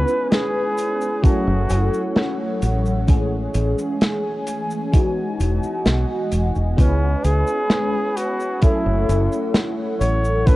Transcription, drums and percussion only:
0.08 cabasa
0.32 snare, closed hi-hat, cabasa
0.78 closed hi-hat, cabasa
1.01 cabasa
1.24 kick, closed hi-hat, cabasa
1.70 closed hi-hat, cabasa
1.94 cabasa
2.16 snare, closed hi-hat, cabasa
2.62 closed hi-hat, cabasa
2.86 cabasa
3.08 kick, closed hi-hat, cabasa
3.54 closed hi-hat, cabasa
3.78 cabasa
4.01 snare, closed hi-hat, cabasa
4.47 closed hi-hat, cabasa
4.70 cabasa
4.93 kick, closed hi-hat, cabasa
5.40 closed hi-hat, cabasa
5.63 cabasa
5.86 snare, closed hi-hat, cabasa
6.32 closed hi-hat, cabasa
6.55 cabasa
6.78 kick, closed hi-hat, cabasa
7.24 closed hi-hat, cabasa
7.47 cabasa
7.70 snare, closed hi-hat, cabasa
8.17 closed hi-hat, cabasa
8.40 cabasa
8.62 kick, closed hi-hat, cabasa
9.09 closed hi-hat, cabasa
9.32 cabasa
9.54 snare, closed hi-hat, cabasa
10.01 closed hi-hat, cabasa
10.25 cabasa
10.47 kick, closed hi-hat, cabasa

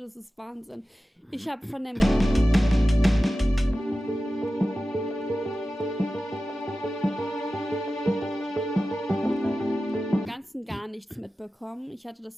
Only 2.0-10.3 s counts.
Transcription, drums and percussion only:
2.01 snare, closed hi-hat
2.20 snare
2.35 closed hi-hat
2.54 snare, closed hi-hat
2.71 snare
2.89 closed hi-hat
3.04 snare, closed hi-hat
3.24 snare
3.39 closed hi-hat
3.58 closed hi-hat
3.73 closed hi-hat
4.07 closed hi-hat
4.26 closed hi-hat
4.42 closed hi-hat
4.61 snare
4.76 closed hi-hat
5.11 closed hi-hat
5.45 closed hi-hat
5.80 closed hi-hat
5.99 snare
6.15 closed hi-hat
6.49 closed hi-hat
6.68 closed hi-hat
6.84 closed hi-hat
7.03 snare
7.19 closed hi-hat
7.54 closed hi-hat
7.87 closed hi-hat
8.07 snare
8.22 closed hi-hat
8.41 closed hi-hat
8.57 closed hi-hat
8.76 snare
8.91 closed hi-hat
9.10 snare
9.25 closed hi-hat
9.60 closed hi-hat
9.78 closed hi-hat
9.94 closed hi-hat
10.13 snare

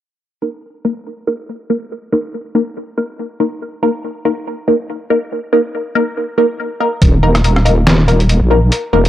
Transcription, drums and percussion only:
7.02 kick, closed hi-hat
7.35 cross-stick, closed hi-hat
7.44 closed hi-hat
7.56 cross-stick
7.66 closed hi-hat
7.87 snare, closed hi-hat
8.08 closed hi-hat
8.20 closed hi-hat
8.29 closed hi-hat
8.72 closed hi-hat
9.05 closed hi-hat

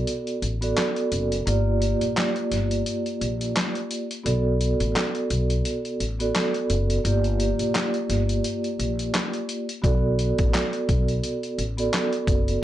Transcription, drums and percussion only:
0.07 closed hi-hat
0.27 closed hi-hat
0.42 closed hi-hat
0.62 closed hi-hat
0.77 snare, clap, closed hi-hat
0.96 closed hi-hat
1.12 closed hi-hat
1.32 closed hi-hat
1.47 closed hi-hat
1.82 closed hi-hat
2.01 closed hi-hat
2.17 snare, clap, closed hi-hat
2.36 closed hi-hat
2.52 snare, closed hi-hat
2.71 closed hi-hat
2.86 closed hi-hat
3.06 closed hi-hat
3.21 closed hi-hat
3.41 closed hi-hat
3.56 snare, clap, closed hi-hat
3.75 closed hi-hat
3.91 closed hi-hat
4.11 closed hi-hat
4.26 closed hi-hat
4.61 closed hi-hat
4.80 closed hi-hat
4.96 snare, clap, closed hi-hat
5.15 closed hi-hat
5.30 closed hi-hat
5.50 closed hi-hat
5.65 closed hi-hat
5.85 closed hi-hat
6.00 closed hi-hat
6.20 closed hi-hat
6.35 snare, clap, closed hi-hat
6.54 closed hi-hat
6.70 closed hi-hat
6.90 closed hi-hat
7.05 closed hi-hat
7.24 closed hi-hat
7.40 closed hi-hat
7.59 closed hi-hat
7.75 snare, clap, closed hi-hat
7.94 closed hi-hat
8.10 snare, closed hi-hat
8.29 closed hi-hat
8.44 closed hi-hat
8.64 closed hi-hat
8.80 closed hi-hat
8.99 closed hi-hat
9.14 snare, clap, closed hi-hat
9.33 closed hi-hat
9.49 closed hi-hat
9.69 closed hi-hat
9.84 kick, closed hi-hat
10.19 closed hi-hat
10.38 kick, closed hi-hat
10.54 snare, clap, closed hi-hat
10.73 closed hi-hat
10.89 kick, closed hi-hat
11.08 closed hi-hat
11.23 closed hi-hat
11.43 closed hi-hat
11.59 closed hi-hat
11.78 closed hi-hat
11.93 snare, clap, closed hi-hat
12.13 closed hi-hat
12.27 kick, closed hi-hat
12.48 closed hi-hat

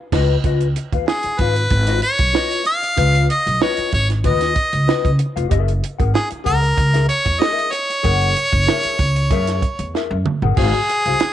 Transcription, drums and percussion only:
0.12 kick, snare, crash
0.44 kick, closed hi-hat
0.61 closed hi-hat
0.76 closed hi-hat
0.93 kick, closed hi-hat
1.08 snare
1.23 closed hi-hat
1.39 kick, closed hi-hat
1.56 closed hi-hat
1.70 kick, closed hi-hat
1.87 snare, closed hi-hat
2.02 closed hi-hat
2.19 kick, closed hi-hat
2.35 snare
2.51 closed hi-hat
2.65 closed hi-hat
2.83 closed hi-hat
2.98 kick, closed hi-hat
3.15 closed hi-hat
3.30 closed hi-hat
3.47 closed hi-hat
3.62 snare
3.77 closed hi-hat
3.93 kick, closed hi-hat
4.10 snare, closed hi-hat
4.24 kick, closed hi-hat
4.41 snare, closed hi-hat
4.56 kick, closed hi-hat
4.73 closed hi-hat
4.89 snare
5.05 kick, closed hi-hat
5.19 closed hi-hat
5.37 closed hi-hat
5.51 kick, closed hi-hat
5.68 closed hi-hat
5.84 closed hi-hat
6.00 kick, closed hi-hat
6.15 snare
6.31 closed hi-hat
6.46 kick, closed hi-hat
6.64 closed hi-hat
6.78 kick, closed hi-hat
6.94 snare, closed hi-hat
7.09 closed hi-hat
7.26 kick, closed hi-hat
7.42 snare
7.59 closed hi-hat
7.73 closed hi-hat
7.90 closed hi-hat
8.04 kick, closed hi-hat
8.21 closed hi-hat
8.37 closed hi-hat
8.53 kick, closed hi-hat
8.69 snare
8.83 closed hi-hat
8.99 kick, closed hi-hat
9.16 closed hi-hat
9.31 kick, closed hi-hat
9.47 snare, closed hi-hat
9.62 kick, closed hi-hat
9.79 closed hi-hat
9.95 snare
10.26 mid tom
10.42 floor tom
10.57 kick, crash
10.74 closed hi-hat
10.90 closed hi-hat
11.06 closed hi-hat
11.20 snare, closed hi-hat

